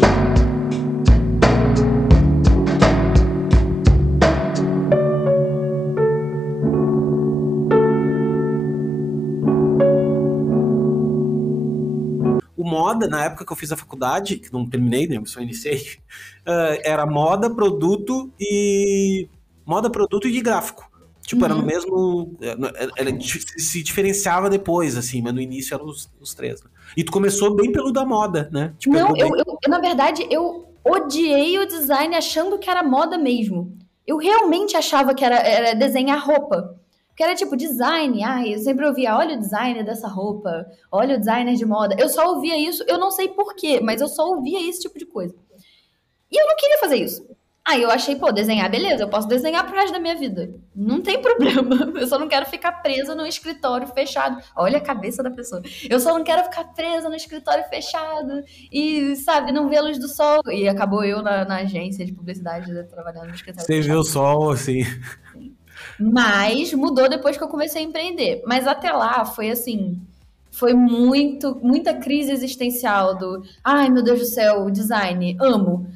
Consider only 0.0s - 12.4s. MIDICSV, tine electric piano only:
0, 0, Header, 1, 2, 480
1, 0, Start_track
1, 0, Key_signature, 2, "major"
1, 0, Tempo, 697674
1, 1450, Time_signature, 4, 2, 24, 8
1, 8531, End_track
2, 0, Start_track
2, 0, Title_t, "Tine electric piano"
2, 0, Program_c, 0, 4
2, 0, Control_c, 0, 64, 127
2, 0, Note_on_c, 0, 50, 100
2, 0, Note_on_c, 0, 57, 81
2, 0, Note_on_c, 0, 59, 80
2, 0, Note_on_c, 0, 66, 98
2, 404, Note_off_c, 0, 50, 0
2, 410, Note_off_c, 0, 57, 0
2, 415, Note_off_c, 0, 59, 0
2, 421, Note_off_c, 0, 66, 0
2, 961, Note_on_c, 0, 49, 84
2, 972, Note_on_c, 0, 58, 82
2, 979, Control_c, 0, 64, 0
2, 984, Note_on_c, 0, 60, 83
2, 996, Note_on_c, 0, 68, 95
2, 1114, Control_c, 0, 64, 127
2, 1163, Note_off_c, 0, 49, 0
2, 1169, Note_off_c, 0, 58, 0
2, 1175, Note_off_c, 0, 60, 0
2, 1181, Note_off_c, 0, 68, 0
2, 1182, Note_on_c, 0, 49, 83
2, 1193, Note_on_c, 0, 58, 68
2, 1204, Note_on_c, 0, 60, 70
2, 1216, Note_on_c, 0, 68, 85
2, 1364, Note_off_c, 0, 49, 0
2, 1369, Note_off_c, 0, 58, 0
2, 1375, Note_off_c, 0, 60, 0
2, 1381, Note_off_c, 0, 68, 0
2, 1441, Note_on_c, 0, 50, 85
2, 1453, Note_on_c, 0, 54, 77
2, 1460, Control_c, 0, 64, 0
2, 1465, Note_on_c, 0, 61, 78
2, 1477, Note_on_c, 0, 64, 82
2, 1589, Control_c, 0, 64, 127
2, 1613, Note_off_c, 0, 50, 0
2, 1619, Note_off_c, 0, 54, 0
2, 1625, Note_off_c, 0, 61, 0
2, 1631, Note_off_c, 0, 64, 0
2, 1684, Note_on_c, 0, 50, 94
2, 1695, Note_on_c, 0, 54, 71
2, 1707, Note_on_c, 0, 61, 74
2, 1718, Note_on_c, 0, 64, 76
2, 1754, Note_off_c, 0, 64, 0
2, 1762, Note_on_c, 0, 66, 96
2, 2328, Note_off_c, 0, 50, 0
2, 2333, Note_off_c, 0, 54, 0
2, 2339, Note_off_c, 0, 61, 0
2, 2367, Note_off_c, 0, 66, 0
2, 3121, Note_on_c, 0, 50, 83
2, 3130, Note_on_c, 0, 54, 71
2, 3142, Note_on_c, 0, 61, 70
2, 3155, Note_on_c, 0, 66, 82
2, 3293, Note_off_c, 0, 50, 0
2, 3298, Note_off_c, 0, 54, 0
2, 3304, Note_off_c, 0, 61, 0
2, 3310, Note_off_c, 0, 66, 0
2, 3351, Note_on_c, 0, 50, 68
2, 3362, Note_on_c, 0, 57, 68
2, 3373, Note_on_c, 0, 49, 60
2, 3380, Control_c, 0, 64, 0
2, 3386, Note_on_c, 0, 66, 86
2, 3518, Control_c, 0, 64, 127
2, 4001, Note_off_c, 0, 50, 0
2, 4007, Note_off_c, 0, 57, 0
2, 4013, Note_off_c, 0, 49, 0
2, 4019, Note_off_c, 0, 66, 0
2, 4554, Note_on_c, 0, 50, 97
2, 4564, Note_on_c, 0, 57, 89
2, 4577, Note_on_c, 0, 61, 84
2, 4589, Note_on_c, 0, 65, 75
2, 4630, Note_off_c, 0, 65, 0
2, 4633, Note_on_c, 0, 66, 102
2, 5035, Note_off_c, 0, 50, 0
2, 5040, Note_off_c, 0, 57, 0
2, 5047, Note_off_c, 0, 61, 0
2, 5075, Note_off_c, 0, 66, 0
2, 5276, Note_on_c, 0, 50, 67
2, 5288, Note_on_c, 0, 57, 65
2, 5298, Note_on_c, 0, 61, 59
2, 5310, Note_on_c, 0, 66, 73
2, 5924, Note_off_c, 0, 50, 0
2, 5930, Note_off_c, 0, 57, 0
2, 5935, Note_off_c, 0, 61, 0
2, 5941, Note_off_c, 0, 66, 0
2, 6485, Note_on_c, 0, 50, 101
2, 6496, Note_on_c, 0, 57, 82
2, 6509, Note_on_c, 0, 61, 86
2, 6520, Note_on_c, 0, 66, 113
2, 6961, Note_off_c, 0, 50, 0
2, 6966, Note_off_c, 0, 57, 0
2, 6973, Note_off_c, 0, 61, 0
2, 6978, Note_off_c, 0, 66, 0
2, 7204, Note_on_c, 0, 50, 82
2, 7215, Note_on_c, 0, 57, 79
2, 7219, Control_c, 0, 64, 0
2, 7226, Note_on_c, 0, 59, 81
2, 7239, Note_on_c, 0, 66, 97
2, 7347, Control_c, 0, 64, 127
2, 7848, Note_off_c, 0, 50, 0
2, 7854, Note_off_c, 0, 57, 0
2, 7859, Note_off_c, 0, 59, 0
2, 7866, Note_off_c, 0, 66, 0
2, 8394, Note_on_c, 0, 50, 97
2, 8405, Note_on_c, 0, 57, 78
2, 8419, Note_on_c, 0, 59, 83
2, 8429, Note_on_c, 0, 66, 107
2, 8531, Note_off_c, 0, 50, 0
2, 8531, Note_off_c, 0, 57, 0
2, 8531, Note_off_c, 0, 59, 0
2, 8531, Note_off_c, 0, 66, 0
2, 8531, End_track
0, 0, End_of_file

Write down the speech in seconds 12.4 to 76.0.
O moda, na época que eu fiz a faculdade, que não terminei, né? Só iniciei, uh, era moda, produto e. Moda, produto e de gráfico. Tipo, uhum. era no uhum. mesmo. Ela se diferenciava depois, assim, mas no início eram os, os três. Né? E tu começou bem pelo da moda, né? Tipo, Não, eu, eu, eu, na verdade, eu odiei o design achando que era moda mesmo. Eu realmente achava que era, era desenhar roupa. Que era tipo design, ai, eu sempre ouvia, olha o designer dessa roupa, olha o designer de moda. Eu só ouvia isso, eu não sei porquê, mas eu só ouvia esse tipo de coisa. E eu não queria fazer isso. Aí eu achei, pô, desenhar, beleza, eu posso desenhar pro resto da minha vida. Não tem problema. Eu só não quero ficar presa no escritório fechado. Olha a cabeça da pessoa. Eu só não quero ficar presa no escritório fechado e, sabe, não ver a luz do sol. E acabou eu na, na agência de publicidade né, trabalhando no escritório. Você viu o sol, assim. Mas mudou depois que eu comecei a empreender. Mas até lá foi assim foi muito, muita crise existencial do ai meu Deus do céu, design, amo.